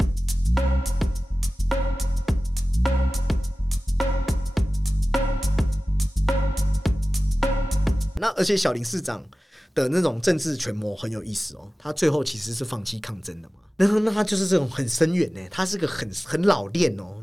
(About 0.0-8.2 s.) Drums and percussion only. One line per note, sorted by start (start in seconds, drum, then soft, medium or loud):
0.00 kick loud
0.00 shaker soft
0.17 shaker soft
0.29 closed hi-hat medium
0.29 shaker medium
0.45 shaker soft
0.57 snare loud
0.57 shaker soft
0.86 closed hi-hat medium
0.86 shaker medium
1.01 kick medium
1.01 shaker soft
1.15 shaker soft
1.43 closed hi-hat medium
1.43 shaker medium
1.60 shaker soft
1.71 snare loud
1.71 shaker soft
2.00 closed hi-hat medium
2.00 shaker medium
2.17 shaker soft
2.28 kick loud
2.28 shaker soft
2.45 shaker soft
2.57 closed hi-hat medium
2.57 shaker medium
2.74 shaker soft
2.86 snare loud
2.86 shaker soft
3.14 closed hi-hat medium
3.14 shaker medium
3.30 kick loud
3.30 shaker soft
3.44 shaker soft
3.71 closed hi-hat medium
3.71 shaker medium
3.88 shaker soft
4.00 snare loud
4.00 shaker soft
4.28 kick loud
4.28 closed hi-hat medium
4.28 shaker medium
4.46 shaker soft
4.57 kick loud
4.57 shaker soft
4.74 shaker soft
4.86 closed hi-hat medium
4.86 shaker medium
5.02 shaker soft
5.14 snare loud
5.14 shaker soft
5.43 closed hi-hat medium
5.43 shaker medium
5.59 kick loud
5.59 shaker soft
5.72 shaker soft
6.00 closed hi-hat medium
6.00 shaker medium
6.17 shaker soft
6.29 snare loud
6.29 shaker soft
6.57 closed hi-hat medium
6.57 shaker medium
6.74 shaker soft
6.86 kick loud
6.86 shaker soft
7.02 shaker soft
7.14 closed hi-hat medium
7.14 shaker medium
7.31 shaker soft
7.43 snare loud
7.43 shaker soft
7.71 closed hi-hat medium
7.71 shaker medium
7.87 kick loud
7.87 shaker soft
8.01 shaker soft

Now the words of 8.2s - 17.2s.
那而且小林市长的那种政治权谋很有意思哦。他最后其实是放弃抗争的嘛？那那他就是这种很深远呢。他是个很很老练哦。